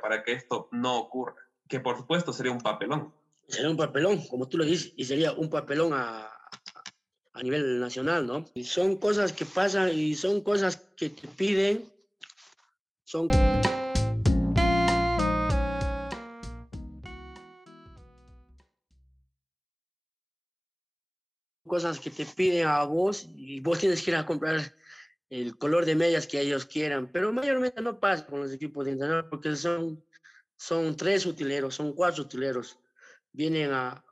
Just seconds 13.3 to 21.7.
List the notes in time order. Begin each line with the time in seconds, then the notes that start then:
Already playing: G1 E3 G3 C4 D4 B4
13.33 kick, closed hi-hat
13.54 A1
13.63 C4, cross-stick, closed hi-hat
13.95 A1, closed hi-hat
14.26 A#1 F3 G#3 C4 C#4, kick, closed hi-hat
14.56 F3 G#3 C4 C#4 F4, kick, closed hi-hat
14.88 cross-stick, closed hi-hat
15.17 F3 G#3 D#4 C5, closed hi-hat
15.49 C#4, kick, closed hi-hat
15.81 kick, closed hi-hat
16.11 A#3, cross-stick, closed hi-hat
16.43 A#1, closed hi-hat
16.72 C#2 E3 G#3 B3 D#4, kick, closed hi-hat
17.04 E3 G#3 B3 E4 F#4, kick, closed hi-hat
17.36 cross-stick, closed hi-hat
17.66 E3 G#3 B3 E4 F#4, closed hi-hat
17.86 B1, kick
17.97 B3, kick, closed hi-hat
18.18 closed hi-hat
18.28 kick, closed hi-hat
18.49 C#2
18.58 cross-stick, closed hi-hat
18.91 C2, closed hi-hat